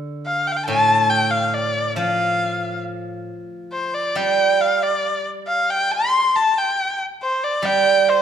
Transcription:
Already playing: D3
0.26 F5
0.47 G5
0.52 F5
0.56 G5
0.66 A2 A5
1.10 G5
1.31 F5
1.47 F5
1.54 D5
1.96 F3 F5
3.73 C5
3.94 D5
4.15 G3 G5
4.61 F5
4.83 D5
5.47 F5
5.70 G5
5.92 C6
6.36 A5
6.58 G5
7.22 C5
7.43 D5
7.62 G3 G5
8.09 C5

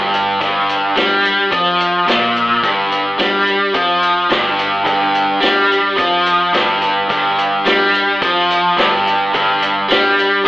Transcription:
Already playing: G1 G2
0.14 closed hi-hat
0.41 G1 G2, kick, closed hi-hat
0.69 closed hi-hat
0.96 G2 G3, snare, closed hi-hat
1.25 closed hi-hat
1.51 F2 F3, kick, closed hi-hat
1.80 closed hi-hat
2.08 A#1 A#2, snare, closed hi-hat
2.36 closed hi-hat
2.63 G1 G2, kick, closed hi-hat
2.92 closed hi-hat
3.18 G2 G3, snare, closed hi-hat
3.47 closed hi-hat
3.74 F2 F3, kick, closed hi-hat
4.03 closed hi-hat
4.30 G1 G2, snare, closed hi-hat
4.59 closed hi-hat
4.85 G1 G2, kick, closed hi-hat
5.15 closed hi-hat
5.41 G2 G3, snare, closed hi-hat
5.72 closed hi-hat
5.97 F2 F3, kick, closed hi-hat
6.26 closed hi-hat
6.53 G1 G2, snare, closed hi-hat
6.82 closed hi-hat
7.09 G1 G2, kick, closed hi-hat
7.38 closed hi-hat
7.65 G2 G3, snare, closed hi-hat
7.94 closed hi-hat
8.22 F2 F3, kick, closed hi-hat
8.51 closed hi-hat
8.77 G1 G2, snare, closed hi-hat
9.07 closed hi-hat
9.34 G1 G2, kick, closed hi-hat
9.62 closed hi-hat
9.88 G2 G3, snare, closed hi-hat
10.19 closed hi-hat

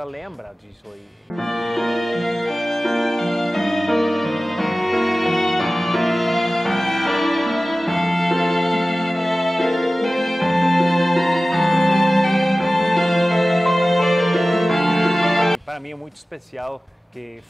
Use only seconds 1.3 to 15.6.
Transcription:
Already playing: F2 A3 F4 C5
1.38 A#2 A#4 D5
1.76 A#3 F4 A#4 D#5
2.13 F3 F5
2.49 D4 G5
2.85 A#3 F4 A#4
3.19 F3 F5
3.55 G2 D#4 D#5
3.88 A#3 D#4 A#4 D5
4.22 D#3 C5
4.58 F#2 F#4 A#4
4.92 A#3 E4 A#4
5.25 E3 F#5
5.60 A#1 F4 D5
5.93 A#3 F4 A#4 E5
6.29 F3 F5
6.65 C2 E4 G5
7.05 D4 E4 A#4 D5
7.46 A#3 E5
7.87 F2 A4 F5
8.30 C4 F4 A4
8.73 A3
9.16 A4 E5
9.58 C4 F4 A4 A#4 F5
10.01 A3 C5 G5
10.40 F2 F3 C5 A5
10.62 C4
10.80 F4
10.97 C5
11.16 F4 A#5
11.34 F5
11.52 E2 G3 C5 A5
11.72 C4
11.89 G4
12.07 C5
12.25 G4 G5
12.42 G5
12.60 F2 F3 C5 A5
12.79 A3
12.97 F4 F5
13.13 C5
13.31 A4 E5
13.49 F5
13.66 F3 C5 C6
13.82 F5
13.99 A4 D5
14.17 A#4 C5
14.34 F4 E5
14.53 A3
14.69 D2 F3 A4 F5
14.88 A3
15.05 F4
15.23 D5
15.39 A4 G5

